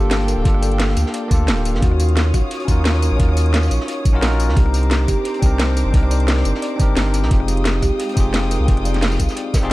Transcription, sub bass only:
0.00 0.36 G1 medium
0.37 0.44 D1 loud
0.45 0.95 G1 loud
0.97 1.05 D2 loud
1.31 1.50 D2 medium
1.48 1.76 D1 loud
1.74 1.82 G1 medium
1.82 2.33 D#2 loud
2.34 2.42 A#1 loud
2.68 3.10 D#2 medium
3.11 3.19 A#1 loud
3.20 3.70 D#2 loud
3.71 3.79 A#1 loud
4.05 4.21 A#1 medium
4.22 4.50 A#1 loud
4.49 4.56 D#2 medium
4.57 5.07 C2 loud
5.08 5.16 G1 loud
5.42 5.84 C2 medium
5.86 5.93 G1 loud
5.94 6.44 C2 loud
6.45 6.53 G1 loud
6.80 6.95 G1 medium
6.97 7.25 G1 loud
7.23 7.30 C2 medium
7.31 7.81 F1 loud
7.82 7.91 C2 loud
8.17 8.59 F1 medium
8.60 8.67 C2 loud
8.68 9.18 F1 loud
9.20 9.28 C2 loud
9.63 9.72 F1 medium

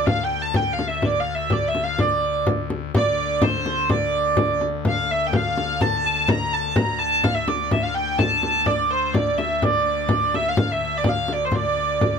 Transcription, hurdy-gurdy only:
0.06 0.24 F5 loud
0.24 0.42 G5 medium
0.42 0.56 A5 medium
0.56 0.73 G5 medium
0.73 0.88 F5 medium
0.88 1.05 E5 medium
1.05 1.20 D5 medium
1.20 1.35 F5 medium
1.35 1.52 E5 medium
1.52 1.68 D5 medium
1.68 1.84 E5 medium
1.84 2.00 F5 medium
2.00 2.44 D5 medium
2.96 3.43 D5 loud
3.43 3.90 C5 medium
3.90 4.61 D5 medium
4.88 5.11 F5 medium
5.11 5.27 E5 medium
5.27 5.35 G5 medium
5.35 5.82 F5 medium
5.81 6.06 A5 loud
6.06 6.29 A5 loud
6.29 6.53 A#5 loud
6.53 6.76 A5 medium
6.76 7.00 A#5 loud
6.98 7.24 A5 loud
7.24 7.35 F5 loud
7.35 7.48 E5 medium
7.48 7.72 D5 medium
7.72 7.83 E5 medium
7.83 7.94 F5 medium
7.94 8.18 G5 medium
8.18 8.67 A5 loud
8.66 8.91 D5 medium
8.91 9.15 C5 medium
9.14 9.38 D5 medium
9.37 9.63 E5 medium
9.63 10.35 D5 medium
10.35 10.48 E5 medium
10.48 10.72 F5 medium
10.72 10.97 E5 medium
10.97 11.09 D5 medium
11.09 11.33 F5 medium
11.33 11.45 D5 medium
11.45 11.55 C5 medium
11.55 12.19 D5 medium

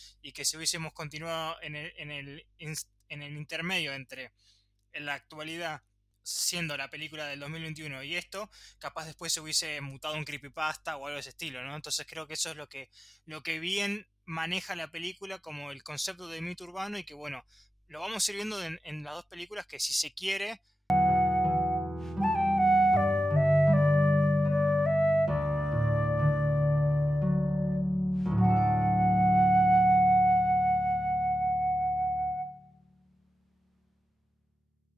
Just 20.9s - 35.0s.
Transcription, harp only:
20.90 22.97 E2 medium
21.08 22.97 B2 soft
21.44 22.97 E3 soft
22.17 22.97 G3 soft
22.93 25.32 G2 medium
23.30 25.32 D3 soft
23.67 25.32 G3 soft
24.45 27.55 B3 soft
25.27 28.24 D2 soft
25.72 26.23 A2 soft
26.19 28.45 D3 soft
27.22 28.36 F#3 soft
28.25 32.26 D2 soft
28.31 32.31 A2 soft
28.38 32.38 F#3 soft
28.44 32.44 D4 soft
28.50 32.50 A4 soft
28.56 32.56 D5 soft

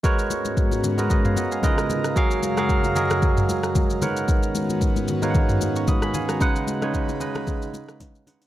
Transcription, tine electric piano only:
0.03 0.78 G#3 loud
0.03 0.79 F#4 loud
0.03 0.79 A#4 loud
0.03 0.79 B4 loud
0.03 0.79 C#5 loud
0.98 1.61 G#3 medium
0.98 1.63 F#4 medium
0.98 1.10 A#4 medium
0.98 1.10 B4 medium
0.98 1.09 D#5 medium
1.10 1.24 B4 medium
1.10 1.24 D#5 medium
1.25 1.36 C#5 medium
1.25 1.36 F5 medium
1.37 1.51 D#5 medium
1.37 1.51 F#5 medium
1.52 1.77 F5 medium
1.52 1.77 G#5 medium
1.62 2.06 C#3 medium
1.62 2.06 G#3 medium
1.62 1.70 D#4 medium
1.62 2.07 A#4 medium
1.62 2.07 B4 medium
1.62 2.07 D#5 medium
1.69 2.10 F4 medium
2.16 2.48 F#3 loud
2.16 2.49 F#4 loud
2.16 2.49 G#4 loud
2.16 2.49 A#4 loud
2.16 2.49 F5 loud
2.57 2.88 F#3 medium
2.57 2.89 F#4 medium
2.57 2.89 G#4 medium
2.57 2.89 A#4 medium
2.57 2.89 F5 medium
2.95 3.81 F#3 medium
2.95 3.81 F#4 medium
2.95 3.81 G#4 medium
2.95 3.82 A#4 medium
2.95 3.82 D#5 medium
4.01 4.87 G#3 medium
4.01 4.87 D#4 medium
4.01 4.88 A#4 medium
4.01 4.88 B4 medium
4.01 4.88 C#5 medium
4.01 4.88 F#5 loud
5.22 6.07 G#3 medium
5.22 6.07 D#4 medium
5.22 6.07 A#4 medium
5.22 6.08 B4 medium
5.22 6.08 C#5 medium
5.22 5.29 F5 medium
5.30 5.65 F#5 medium
5.76 5.88 A#5 medium
5.76 5.88 C#6 medium
5.88 6.01 B5 medium
5.88 6.02 D#6 medium
6.03 6.13 G#5 medium
6.03 6.14 B5 medium
6.15 6.29 F5 medium
6.15 6.28 G#5 medium
6.29 6.41 F#5 medium
6.29 6.54 A#5 medium
6.40 6.73 C#3 loud
6.40 6.73 G#3 loud
6.40 6.73 D#4 loud
6.40 6.74 B4 loud
6.40 6.74 F#5 loud
6.81 7.13 C#3 medium
6.81 7.13 G#3 medium
6.81 7.14 D#4 medium
6.81 7.14 B4 medium
6.81 7.14 C#5 medium
7.20 8.06 C#3 medium
7.20 8.06 G#3 medium
7.20 8.06 D#4 medium
7.20 8.06 B4 medium
7.20 8.07 D#5 medium
8.26 8.47 C#3 medium
8.26 8.47 G#3 medium
8.26 8.47 D#4 medium
8.26 8.47 B4 medium
8.26 8.47 F#5 medium

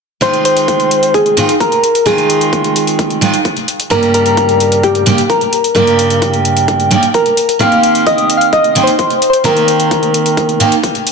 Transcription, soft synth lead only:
0.22 0.44 C5 loud
0.45 1.16 C5 loud
1.14 1.62 G#4 medium
1.60 2.08 A#4 medium
2.07 2.76 G#4 medium
3.91 4.13 A#4 loud
4.14 4.85 A#4 loud
4.84 5.31 G4 loud
5.30 5.75 A#4 medium
5.76 6.41 A#4 medium
7.14 7.57 A#4 medium
7.61 8.03 F5 loud
8.07 8.39 D#5 loud
8.37 8.52 F5 loud
8.53 8.85 D#5 loud
8.84 9.29 C5 medium
9.30 9.37 C5 medium
9.45 10.80 A#4 medium

